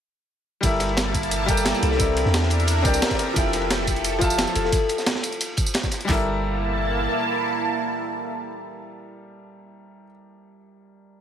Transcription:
0.61 1.73 G1 loud
0.61 1.44 G3 medium
0.61 1.98 A#3 medium
0.61 1.99 E4 medium
0.61 1.98 E4 medium
0.61 1.46 G4 medium
0.61 1.47 A4 medium
0.61 1.98 A5 medium
0.61 kick loud
0.61 closed hi-hat loud
0.61 ride loud
0.61 tambourine medium
0.65 1.47 A#4 medium
0.65 1.48 E5 medium
0.80 snare soft
0.80 closed hi-hat medium
0.80 ride medium
0.89 ride soft
0.97 snare loud
0.97 closed hi-hat loud
0.97 ride medium
0.97 tambourine medium
1.14 kick medium
1.14 closed hi-hat medium
1.14 ride medium
1.14 tambourine soft
1.23 closed hi-hat soft
1.31 closed hi-hat medium
1.31 ride medium
1.31 tambourine medium
1.46 1.96 G3 medium
1.46 1.97 G4 medium
1.46 2.85 G4 loud
1.46 1.98 A4 medium
1.46 1.98 A#4 medium
1.46 kick loud
1.46 closed hi-hat medium
1.46 ride medium
1.46 tambourine medium
1.51 1.99 G5 loud
1.57 tambourine medium
1.65 snare loud
1.65 closed hi-hat medium
1.65 ride medium
1.65 tambourine medium
1.74 tambourine soft
1.83 2.24 C2 medium
1.83 3.25 A4 medium
1.83 closed hi-hat medium
1.83 ride medium
1.91 snare soft
1.97 2.81 C4 medium
1.97 3.35 D4 medium
1.97 3.36 E4 medium
1.97 2.82 G4 medium
1.97 3.35 A#4 medium
1.97 2.83 A#4 medium
1.97 2.84 D5 medium
1.97 4.70 E5 medium
1.97 kick loud
1.97 closed hi-hat loud
1.97 ride medium
1.97 tambourine soft
2.03 2.84 E5 medium
2.17 closed hi-hat medium
2.17 ride medium
2.25 2.84 E2 loud
2.25 snare soft
2.34 snare loud
2.34 closed hi-hat medium
2.34 ride loud
2.34 tambourine soft
2.42 snare soft
2.50 closed hi-hat medium
2.50 ride medium
2.50 tambourine soft
2.60 closed hi-hat soft
2.67 closed hi-hat loud
2.67 ride medium
2.67 tambourine medium
2.82 3.00 C2 medium
2.82 3.33 C4 medium
2.82 3.33 G4 medium
2.82 5.21 G4 loud
2.82 3.34 A#4 medium
2.82 3.35 D5 medium
2.82 kick loud
2.82 closed hi-hat medium
2.82 ride medium
2.82 tambourine medium
2.88 3.35 G5 loud
2.94 tambourine medium
3.02 snare loud
3.02 closed hi-hat loud
3.02 ride medium
3.02 tambourine soft
3.05 snare loud
3.05 ride medium
3.10 kick medium
3.10 snare loud
3.10 ride medium
3.10 tambourine soft
3.15 snare medium
3.15 ride medium
3.19 4.61 A#4 medium
3.19 snare medium
3.19 closed hi-hat medium
3.19 ride medium
3.33 4.46 F1 loud
3.33 4.17 F3 medium
3.33 4.27 E4 medium
3.33 4.71 G4 medium
3.33 4.19 A4 medium
3.33 4.71 A4 medium
3.33 kick loud
3.33 closed hi-hat medium
3.33 ride loud
3.33 tambourine soft
3.37 4.20 E5 medium
3.37 4.21 G5 medium
3.53 snare soft
3.53 closed hi-hat medium
3.53 ride medium
3.62 ride soft
3.70 snare loud
3.70 closed hi-hat medium
3.70 ride loud
3.70 tambourine soft
3.87 kick medium
3.87 closed hi-hat medium
3.87 ride medium
3.87 tambourine soft
3.96 closed hi-hat soft
4.04 closed hi-hat loud
4.04 ride medium
4.04 tambourine soft
4.18 4.69 F3 loud
4.18 4.70 F4 medium
4.18 6.15 F4 loud
4.18 4.70 A4 medium
4.18 kick loud
4.18 closed hi-hat medium
4.18 ride medium
4.18 tambourine medium
4.23 4.71 E5 medium
4.23 4.72 A5 loud
4.30 tambourine medium
4.38 snare loud
4.38 closed hi-hat medium
4.38 ride medium
4.38 tambourine soft
4.47 tambourine soft
4.55 4.71 F1 medium
4.55 6.75 A4 medium
4.55 closed hi-hat medium
4.55 ride medium
4.65 snare soft
4.72 kick loud
4.72 closed hi-hat medium
4.72 ride medium
4.72 tambourine soft
4.89 closed hi-hat medium
4.89 ride medium
4.98 snare medium
4.98 tambourine soft
5.06 snare loud
5.06 closed hi-hat medium
5.06 ride medium
5.06 tambourine soft
5.15 snare soft
5.23 closed hi-hat medium
5.23 ride medium
5.23 tambourine soft
5.32 closed hi-hat soft
5.41 closed hi-hat medium
5.41 ride medium
5.41 tambourine soft
5.57 kick loud
5.57 closed hi-hat medium
5.57 ride medium
5.57 tambourine medium
5.66 tambourine medium
5.74 snare loud
5.74 closed hi-hat medium
5.74 ride loud
5.74 tambourine soft
5.83 kick medium
5.83 snare medium
5.83 tambourine soft
5.91 snare soft
5.91 closed hi-hat medium
5.91 ride medium
5.91 tambourine soft
6.01 10.02 G3 medium
6.01 closed hi-hat soft
6.06 7.07 G1 loud
6.06 9.57 A#3 medium
6.06 9.57 E4 medium
6.06 8.70 E4 medium
6.06 10.04 G4 medium
6.06 10.06 A4 medium
6.06 9.57 A5 medium
6.06 kick loud
6.06 snare loud
6.06 clap medium
6.10 10.08 A#4 medium
6.10 10.10 E5 medium

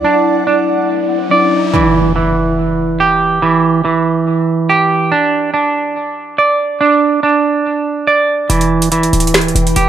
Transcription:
0.00 1.25 F#3 medium
0.00 1.27 D4 medium
0.00 1.29 E4 medium
0.00 1.70 E4 medium
0.00 1.30 D5 medium
0.00 1.70 D5 medium
0.00 1.70 F#5 medium
0.04 0.46 D4 medium
0.04 riser medium
0.47 1.74 D4 medium
1.29 1.73 F#3 medium
1.29 1.74 D4 medium
1.29 1.75 E4 medium
1.29 1.74 D5 loud
1.74 2.15 E3 loud
1.74 impact medium
2.16 3.41 E3 medium
3.00 4.68 G4 medium
3.42 3.84 E3 medium
3.85 5.12 E3 medium
4.69 5.12 G4 loud
5.12 5.52 D4 medium
5.54 6.79 D4 medium
6.38 8.06 D5 loud
6.81 7.22 D4 loud
7.23 8.50 D4 medium
8.07 8.50 D5 loud
8.50 9.11 E1 loud
8.50 8.91 E3 medium
8.50 9.88 E4 medium
8.50 9.88 B4 medium
8.50 9.88 G5 loud
8.50 closed hi-hat medium
8.61 closed hi-hat medium
8.82 closed hi-hat medium
8.92 9.88 E3 medium
8.92 closed hi-hat medium
9.03 closed hi-hat medium
9.13 9.54 D1 loud
9.13 closed hi-hat medium
9.20 closed hi-hat medium
9.27 closed hi-hat medium
9.34 finger snap medium
9.34 snare loud
9.34 closed hi-hat medium
9.41 closed hi-hat soft
9.48 closed hi-hat soft
9.55 9.76 E1 loud
9.55 closed hi-hat medium
9.67 closed hi-hat medium
9.76 9.88 E1 loud
9.76 9.88 G4 medium
9.76 closed hi-hat medium

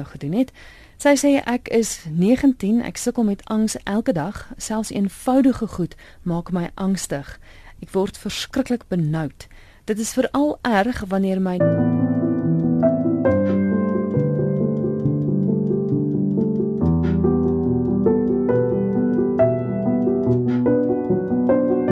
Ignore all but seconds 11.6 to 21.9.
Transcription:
11.60 13.28 A2 medium
11.60 12.43 E3 soft
11.60 11.78 B3 soft
11.60 11.99 C4 soft
11.60 12.22 E4 soft
11.60 13.28 A4 medium
11.60 13.28 B4 medium
11.60 12.83 D5 medium
11.78 12.11 B3 soft
11.99 12.32 C4 soft
12.22 12.54 E4 soft
12.43 12.76 E3 soft
12.63 12.97 B3 soft
12.83 13.18 C4 soft
12.83 13.26 E5 medium
13.04 13.26 E4 soft
13.25 15.00 G2 soft
13.25 14.13 C5 medium
13.49 13.84 G3 soft
13.71 14.06 A3 soft
13.95 14.29 G4 soft
14.14 14.51 D3 soft
14.14 16.36 B4 soft
14.39 14.73 G3 soft
14.60 14.95 A3 soft
14.84 15.18 G4 soft
15.04 15.39 D3 soft
15.28 15.62 G3 soft
15.48 15.83 A3 soft
15.70 16.05 G4 soft
15.91 16.27 D3 soft
16.14 16.50 G3 soft
16.37 16.72 A3 soft
16.59 16.81 G4 soft
16.81 18.49 E2 medium
17.04 17.37 G3 soft
17.24 17.59 B3 soft
17.24 17.44 G4 medium
17.45 17.80 G4 soft
17.66 18.00 B2 soft
17.87 18.22 G3 soft
18.06 18.43 B3 soft
18.06 18.51 A4 medium
18.29 18.65 G4 soft
18.49 18.87 B2 soft
18.49 19.41 B4 medium
18.71 19.10 G3 soft
18.95 19.33 B3 soft
19.18 19.55 G4 soft
19.39 19.76 B2 soft
19.39 20.25 E5 medium
19.65 19.98 G3 soft
19.86 20.19 B3 soft
20.06 20.27 G4 soft
20.26 21.86 B2 medium
20.46 20.80 B3 soft
20.66 21.01 D4 soft
20.66 21.49 B4 medium
20.89 21.22 F#4 soft
21.10 21.42 F#3 soft
21.30 21.63 B3 soft
21.49 21.83 D4 soft
21.49 21.90 C5 medium
21.70 21.91 F#4 soft
21.88 21.91 D5 medium

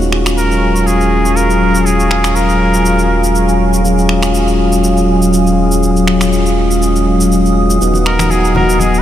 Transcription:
0.00 7.79 D#1 medium
0.00 3.82 F#3 medium
0.00 7.77 F#3 medium
0.00 3.82 G#3 medium
0.00 3.82 C#4 medium
0.00 3.82 F4 medium
0.00 7.77 F5 medium
0.00 7.77 G#5 medium
0.00 3.80 C#6 medium
0.00 shaker soft
0.12 finger snap medium
0.26 finger snap medium
0.26 shaker medium
0.37 0.88 A#4 loud
0.37 shaker medium
0.51 shaker soft
0.76 shaker medium
0.86 1.37 G#4 loud
0.86 shaker medium
1.01 shaker soft
1.26 shaker medium
1.36 1.87 A#4 medium
1.36 shaker medium
1.50 shaker soft
1.75 shaker medium
1.85 2.36 G#4 medium
1.85 shaker medium
2.00 shaker soft
2.11 finger snap medium
2.24 finger snap medium
2.24 shaker medium
2.35 3.59 A#4 medium
2.35 shaker medium
2.49 shaker soft
2.74 shaker medium
2.86 shaker medium
2.99 shaker soft
3.24 shaker medium
3.35 shaker medium
3.49 shaker soft
3.74 shaker medium
3.84 7.78 F#3 medium
3.84 7.78 G#3 medium
3.84 7.78 C#4 medium
3.84 7.78 F4 medium
3.84 9.01 D#6 medium
3.84 shaker medium
3.98 shaker soft
4.09 finger snap medium
4.23 finger snap medium
4.23 shaker medium
4.34 shaker medium
4.48 shaker soft
4.72 shaker medium
4.84 shaker medium
4.97 shaker soft
5.22 shaker medium
5.33 shaker medium
5.47 shaker soft
5.72 shaker medium
5.83 shaker medium
5.97 shaker soft
6.07 finger snap medium
6.21 finger snap medium
6.21 shaker medium
6.33 shaker medium
6.46 shaker soft
6.71 shaker medium
6.82 shaker medium
6.96 shaker soft
7.21 shaker medium
7.32 shaker medium
7.46 shaker soft
7.70 shaker medium
7.81 9.01 D#1 medium
7.81 9.01 F#3 medium
7.81 9.01 B3 medium
7.81 9.01 D#4 medium
7.81 9.01 F#4 medium
7.81 9.01 D#5 medium
7.81 9.01 F#5 medium
7.81 shaker medium
7.94 muted conga soft
7.94 shaker soft
8.06 8.32 A#4 medium
8.06 finger snap medium
8.19 finger snap medium
8.19 high conga loud
8.19 shaker medium
8.30 8.55 G#4 medium
8.30 muted conga soft
8.30 shaker medium
8.45 shaker soft
8.55 8.81 A#4 loud
8.55 muted conga soft
8.55 high conga medium
8.55 low conga loud
8.70 shaker medium
8.80 9.00 G#4 loud
8.80 muted conga soft
8.80 high conga medium
8.80 shaker medium
8.94 shaker soft

